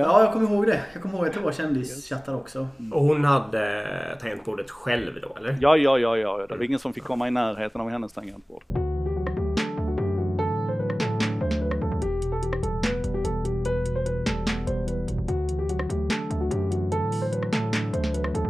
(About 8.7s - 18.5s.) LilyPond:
<<
  \new Staff \with { instrumentName = "Grand piano" } { \time 4/4 \key d \mixolydian \tempo 4 = 147 fis'8. g'16 fis'8 g'8 a'8. fis'16 g'8 fis'8 | a'8. c''16 b'8 a'4 c''8 b'8 a'8 | g'8. a'16 g'8 a'8 b'8. g'16 a'8 g'8 | b'8. c''16 b'8 a'4 c''8 b'8 r8 |
fis'8. g'16 fis'8 g'8 a'8. fis'16 g'8 fis'8 | a'8. c''16 b'8 a'4 c''8 b'8 a'8 | }
  \new Staff \with { instrumentName = "Tine electric piano" } { \clef bass \time 4/4 \key d \mixolydian d8 e8 fis8 a8 d'8 a8 fis8 e8 | d8 e8 fis8 a8 d'8 a8 fis8 e8 | e,8 b,8 e8 g8 b8 g8 e8 b,8 | e,8 b,8 e8 g8 b8 g8 e8 b,8 |
d8 e8 fis8 a8 d'8 a8 fis8 e8 | d8 e8 fis8 a8 d'8 a8 fis8 e8 | }
  \new Staff \with { instrumentName = "808-style bass" } { \clef bass \time 4/4 \key d \mixolydian d,4. d,8 r8 d,8 fis,4~ | fis,16 a,4~ a,16 a,4 d,4 d,16 d,16 | e,,4. d,,4 e,,8 e,,4~ | e,,4. e,,4 e,,4 e,,16 e,,16 |
d,4. d,8 r8 d,8 fis,4~ | fis,16 a,4~ a,16 a,4 d,4 d,16 d,16 | }
  \new DrumStaff \with { instrumentName = "Drums" } \drummode { \time 4/4 r4 r16 ss8. <hc sn>4 r4 | r4 r16 ss16 <hc sn>8 <hc sn>8. sn16 r16 ss8. | hh8 hh8 hh16 ss16 hh8 <hc hh sn>8 hh8 hh8 hh8 | hh8 hh8 hh8 <hc hh sn>8 <hc hh sn>8 hh8 hh8 hh8 |
hh8 hh8 hh16 ss16 hh8 <hc hh sn>8 hh8 hh8 hh8 | hh8 hho8 hh16 ss16 <hc hh sn>8 <hc hh sn>8 hh16 sn16 hh16 ss16 hh8 | }
>>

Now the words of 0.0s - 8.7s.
ja, jag kommer ihåg det. Jag kommer ihåg att det var kändischattar också. Mm. Och hon hade tangentbordet själv då, eller? Ja, ja, ja, ja. Det var ingen som fick komma i närheten av hennes tangentbord.